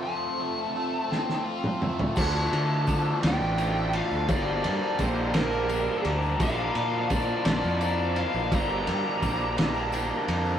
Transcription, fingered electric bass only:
X:1
M:6/8
L:1/16
Q:3/8=57
K:Gm
V:1 name="Fingered electric bass" clef=bass
z12 | D,,2 D,4 D,, A,,,4 D,, | G,,,2 G,, z B,,,6 D,,2 | B,,,2 B,,4 B,,, F,,4 B,,, |
G,,,2 G,, z B,,,6 F,,2 |]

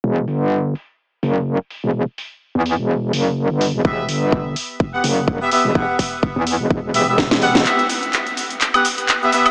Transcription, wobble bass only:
X:1
M:4/4
L:1/16
Q:"Swing 16ths" 1/4=126
K:Em
V:1 name="Wobble bass" clef=bass
E,,,2 G,,,4 z4 F,,,3 z2 E,,,- | E,,, z4 E,,2 E,,,3 F,,,3 G,,,2 E,,, | E,,,2 G,,,4 z4 F,,,3 z2 E,,,- | E,,, z4 E,,2 E,,,4 E,,,4 E,,, |
z16 |]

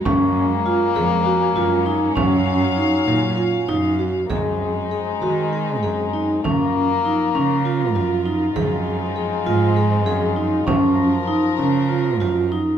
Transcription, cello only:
X:1
M:7/8
L:1/8
Q:1/4=99
K:Abmix
V:1 name="Cello" clef=bass
G,,3 F,, z G,,2 | G,,3 B,, z G,,2 | G,,3 E,2 G,,2 | G,,3 D,2 G,,2 |
G,,3 A,,2 G,,2 | G,,3 D,2 G,,2 |]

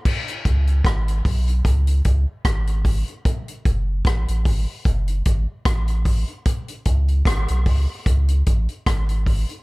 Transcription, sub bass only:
X:1
M:4/4
L:1/16
Q:"Swing 16ths" 1/4=75
K:C#phr
V:1 name="Sub bass" clef=bass
z2 C,,2 G,,,2 B,,,2 C,,2 C,, z G,,,3 z | z2 F,,,2 A,,, A,,, G,,, z F,,,2 G,,, z A,,,3 z | z2 C,,2 G,,, B,,, C,, z C,,2 A,,, z G,,,3 z |]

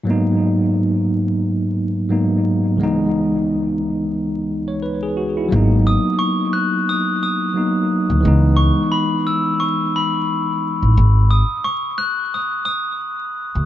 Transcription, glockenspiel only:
X:1
M:4/4
L:1/16
Q:"Swing 16ths" 1/4=88
K:G#m
V:1 name="Glockenspiel"
z16 | z16 | z2 d'2 c'2 f'2 d'2 d'3 z3 | z2 c'2 b2 e'2 c'2 b6 |
z2 d'2 c'2 f'2 d'2 d'3 z3 |]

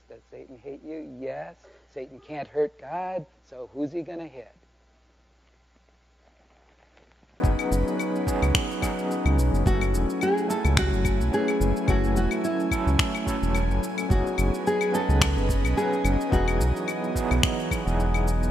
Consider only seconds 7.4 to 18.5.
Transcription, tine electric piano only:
X:1
M:4/4
L:1/16
Q:"Swing 16ths" 1/4=108
K:F#dor
V:1 name="Tine electric piano"
[F,B,CDG]6 [F,B,CDG]4 [F,B,CDG]6 | [F,A,CEA]6 [F,A,CEA] z4 z [F,A,CEB]4 | [F,A,CEA]6 [F,A,CEA]4 [F,A,CEA]6 | [F,B,CDG]6 [F,B,CDG] z4 z [F,B,CDB]4 |
[F,B,DEG]6 [F,B,DEG]4 z [F,B,DEG]4- [F,B,DEG] |]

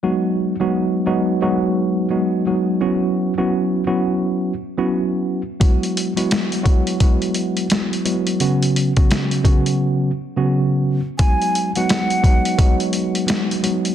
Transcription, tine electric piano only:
X:1
M:4/4
L:1/16
Q:"Swing 16ths" 1/4=86
K:G#m
V:1 name="Tine electric piano"
[F,G,B,DF]3 [F,G,B,DF]3 [F,G,B,DF]2 [F,G,B,DF]4 [F,G,B,DF]2 [F,G,B,DF]2 | [F,B,CEF]3 [F,B,CEF]3 [F,B,CEF]4 z [F,B,CEF]4 z | [F,G,B,EF]3 [F,G,B,EF]3 [F,G,B,EF]2 [F,G,B,EF]4 [F,G,B,EF]2 [F,G,B,EF]2 | [C,F,B,CF]3 [C,F,B,CF]3 [C,F,B,CF]4 z [C,F,B,CF]4 z |
[F,G,B,DF]3 [F,G,B,DF]3 [F,G,B,DF]2 [F,G,B,DF]4 [F,G,B,DF]2 [F,G,B,DF]2 |]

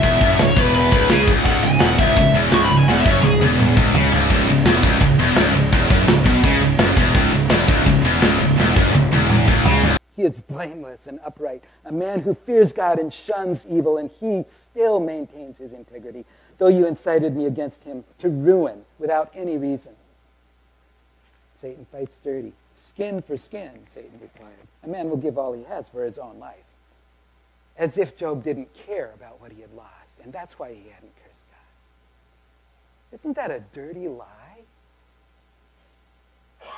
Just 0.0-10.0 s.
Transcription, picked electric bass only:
X:1
M:4/4
L:1/8
Q:1/4=168
K:C#m
V:1 name="Picked electric bass" clef=bass
E,,, F,,, C,,, E,,,2 C,,, C,, C,,, | C,,, C,,, E,,, C,,, C,,, E,,, C,,, C,,, | E,,, F,,, C,,, E,,,2 C,,, C,, C,,, | C,,, C,,, E,,, C,,, C,,, E,,, C,,, C,,, |
E,,, F,,, C,,, B,,, C,, C,,, F,,, E,,, | C,,, C,,, E,,, C,,, C,,, E,,, C,,, C,,, | E,,, F,,, C,,, E,,,2 C,,, C,, C,,, |]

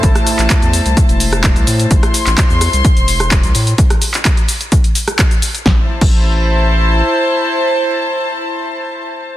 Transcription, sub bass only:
X:1
M:4/4
L:1/16
Q:1/4=128
K:Am
V:1 name="Sub bass" clef=bass
A,,, z2 A,,, z E,,2 C,, z E,,,4 C,, A,,2 | A,,, z2 A,,, z E,,2 C,, z E,,,4 C,, A,,2 | z16 | A,,, z2 A,,,8- A,,, z4 |
z16 |]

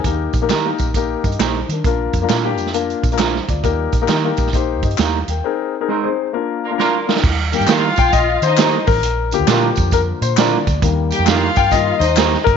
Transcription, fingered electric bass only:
X:1
M:4/4
L:1/16
Q:"Swing" 1/4=134
K:Eb
V:1 name="Fingered electric bass" clef=bass
E,,2 B,,,2 E,2 B,,,4 G,,2 B,,,2 E,2 | B,,,2 F,,2 B,,2 F,,4 B,,,4 D,,2 | E,,2 B,,,2 E,2 B,,,4 G,,2 E,,2 E,,2 | z16 |
E,,3 G,, E,2 B,,,2 B,,,2 E,4 =A,,,2 | B,,,3 D,, B,,2 F,,4 B,,4 D,,2 | E,,3 F,,3 G,,4 E,,4 G,,,2 |]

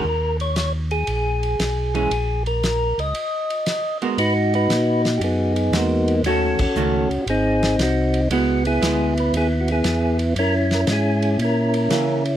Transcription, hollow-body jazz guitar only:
X:1
M:4/4
L:1/8
Q:"Swing" 1/4=116
K:Ebm
V:1 name="Hollow-body jazz guitar"
z6 z [_F,A,D] | z6 z [A,CGB] | [K:G#m] z6 [G,FA]2 | [D,=A,CF] z [D,A,CF] z4 z |
[G,B,E] z [G,B,E] z4 z | z6 [E,A,C] z |]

